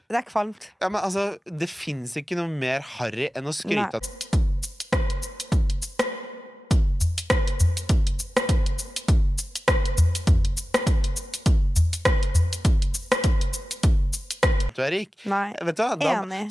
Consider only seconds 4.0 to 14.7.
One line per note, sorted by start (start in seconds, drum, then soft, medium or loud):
4.03 shaker medium
4.21 closed hi-hat soft
4.21 shaker soft
4.33 kick medium
4.33 closed hi-hat soft
4.33 shaker soft
4.63 shaker medium
4.80 closed hi-hat soft
4.80 shaker soft
4.93 kick medium
4.93 cross-stick medium
4.93 closed hi-hat soft
4.93 shaker soft
5.10 closed hi-hat soft
5.23 shaker medium
5.40 closed hi-hat soft
5.40 shaker soft
5.52 kick medium
5.52 closed hi-hat soft
5.52 shaker soft
5.70 closed hi-hat soft
5.82 shaker medium
5.99 cross-stick medium
5.99 closed hi-hat soft
5.99 shaker soft
6.71 kick loud
6.71 closed hi-hat medium
6.71 shaker soft
7.01 udu medium
7.01 shaker medium
7.18 closed hi-hat soft
7.18 shaker soft
7.30 kick loud
7.30 cross-stick medium
7.30 closed hi-hat medium
7.30 shaker soft
7.47 closed hi-hat soft
7.60 udu medium
7.60 shaker medium
7.77 closed hi-hat soft
7.77 shaker soft
7.89 kick medium
7.89 closed hi-hat medium
7.89 shaker soft
8.07 closed hi-hat soft
8.19 shaker medium
8.37 cross-stick medium
8.37 closed hi-hat soft
8.37 shaker soft
8.49 kick loud
8.49 closed hi-hat medium
8.49 shaker soft
8.66 closed hi-hat soft
8.79 shaker medium
8.96 closed hi-hat soft
8.96 shaker soft
9.08 kick loud
9.08 closed hi-hat medium
9.08 shaker soft
9.38 shaker medium
9.55 closed hi-hat soft
9.55 shaker soft
9.68 kick loud
9.68 cross-stick medium
9.68 closed hi-hat medium
9.68 shaker soft
9.85 closed hi-hat soft
9.98 udu loud
9.98 shaker medium
10.15 closed hi-hat soft
10.15 shaker soft
10.27 kick loud
10.27 closed hi-hat medium
10.27 udu medium
10.27 shaker soft
10.45 closed hi-hat soft
10.57 shaker medium
10.74 cross-stick medium
10.74 closed hi-hat soft
10.74 shaker soft
10.87 kick loud
10.87 closed hi-hat medium
10.87 shaker soft
11.04 closed hi-hat soft
11.17 shaker medium
11.34 closed hi-hat soft
11.34 shaker soft
11.46 kick loud
11.46 closed hi-hat medium
11.46 shaker soft
11.76 udu medium
11.76 shaker medium
11.93 closed hi-hat soft
11.93 shaker soft
12.05 kick loud
12.05 cross-stick medium
12.05 closed hi-hat medium
12.05 shaker soft
12.23 closed hi-hat soft
12.35 udu loud
12.35 shaker medium
12.53 closed hi-hat soft
12.53 shaker soft
12.65 kick loud
12.65 closed hi-hat medium
12.65 shaker soft
12.82 closed hi-hat soft
12.94 shaker medium
13.12 cross-stick medium
13.12 closed hi-hat soft
13.12 shaker soft
13.24 kick loud
13.24 closed hi-hat medium
13.24 shaker soft
13.41 closed hi-hat soft
13.54 shaker medium
13.71 closed hi-hat soft
13.71 shaker soft
13.83 kick loud
13.83 closed hi-hat medium
13.83 shaker soft
14.13 shaker medium
14.31 closed hi-hat soft
14.31 shaker soft
14.43 kick loud
14.43 cross-stick medium
14.43 closed hi-hat medium
14.43 shaker soft
14.60 closed hi-hat soft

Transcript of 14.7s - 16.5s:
at du er rik. Nei. Vet du hva? Da, Enig.